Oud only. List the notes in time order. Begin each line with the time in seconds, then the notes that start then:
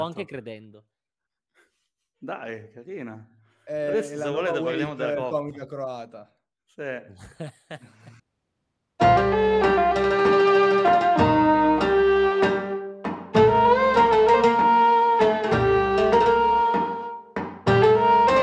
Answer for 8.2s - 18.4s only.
9.01 F3
9.17 G3
9.64 G3
9.96 G3
10.04 G3
10.10 G3
10.19 G3
10.26 G3
10.33 G3
10.40 G3
10.47 G3
10.55 G3
10.63 G3
10.70 G3
10.78 G3
10.85 G3
10.93 G3
11.01 G3
11.19 D#3
11.81 G3
12.43 G3
13.36 A3
13.94 A#3 C4
14.13 A3
14.28 A#3
14.44 A#3
15.21 A3
15.44 A3
15.52 G3
15.98 A3
16.13 A#3
16.20 A3
16.26 A#3
17.67 G3
17.83 A3
18.28 C4
18.36 D4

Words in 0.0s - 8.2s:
anche credendo. Dai, carina. Eh, Adesso se volete parliamo della comica croata. Sì.